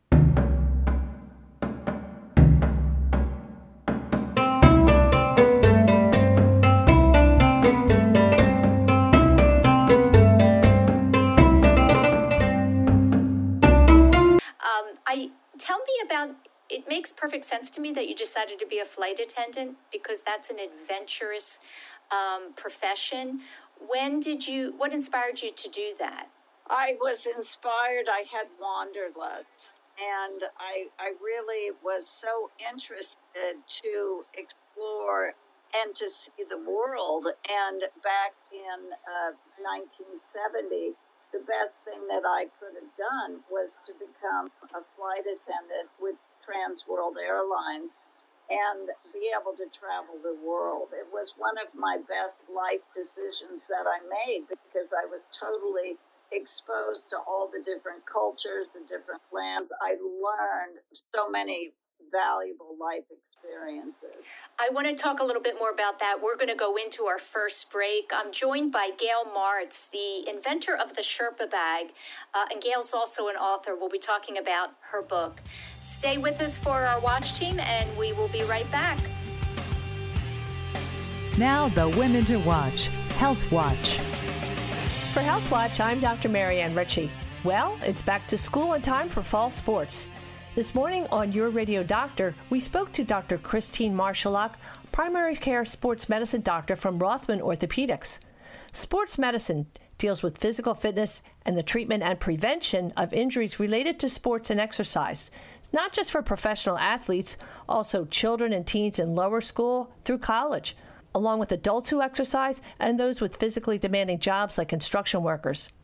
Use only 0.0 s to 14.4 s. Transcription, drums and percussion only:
0.12 frame drum, darbuka dum
0.37 darbuka tek, frame drum
0.87 darbuka tek, frame drum
1.13 darbuka ka
1.62 darbuka tek, frame drum
1.87 darbuka tek, frame drum
2.37 frame drum, darbuka dum
2.62 darbuka tek, frame drum
3.13 darbuka tek, frame drum
3.38 darbuka ka
3.88 darbuka tek, frame drum
4.12 darbuka tek, frame drum
4.62 frame drum
4.87 frame drum
5.37 frame drum
6.12 frame drum
6.37 frame drum
6.87 frame drum
7.62 frame drum
8.39 frame drum
8.63 frame drum
9.13 frame drum
9.38 frame drum
9.87 frame drum
10.63 frame drum
10.88 frame drum
11.37 frame drum
11.63 frame drum
12.12 frame drum
12.87 frame drum
13.12 frame drum
13.63 frame drum
13.89 frame drum

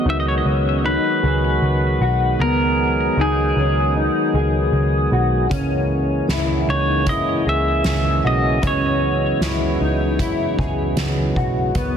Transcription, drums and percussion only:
5.51 kick, closed hi-hat
6.29 snare, closed hi-hat
7.07 kick, closed hi-hat
7.84 snare, closed hi-hat
8.63 kick, closed hi-hat
9.41 snare, closed hi-hat
10.19 kick, closed hi-hat
10.59 kick
10.97 snare, closed hi-hat
11.36 kick
11.75 kick, closed hi-hat

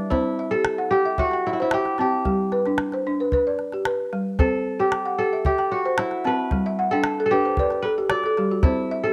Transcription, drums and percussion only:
0.11 calabash thump, calabash click
0.65 calabash click
1.18 calabash thump
1.31 calabash click
1.71 calabash click
1.86 calabash click
1.98 calabash click
2.25 calabash thump
2.52 calabash click
2.65 calabash click
2.78 calabash click
2.92 calabash click
3.32 calabash thump
3.59 calabash click
3.72 calabash click
3.85 calabash click
4.13 calabash click
4.39 calabash thump, calabash click
4.92 calabash click
5.45 calabash thump
5.58 calabash click
5.98 calabash click
6.11 calabash click
6.25 calabash click
6.51 calabash thump, calabash click
7.04 calabash click
7.57 calabash thump
7.71 calabash click
8.10 calabash click
8.24 calabash click
8.37 calabash click
8.63 calabash thump, calabash click

